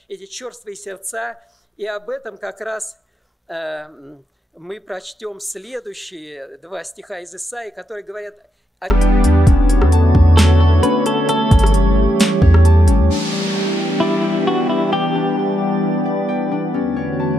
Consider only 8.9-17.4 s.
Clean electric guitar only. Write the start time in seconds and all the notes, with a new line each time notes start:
10.37 A4
10.83 B4
11.06 A4
11.29 A4
14.00 E4
14.47 F#4
14.69 E4
14.93 G4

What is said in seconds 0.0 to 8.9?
эти черствые сердца. И об этом как раз э, мы прочтем следующие два стиха из Исаии, которые говорят о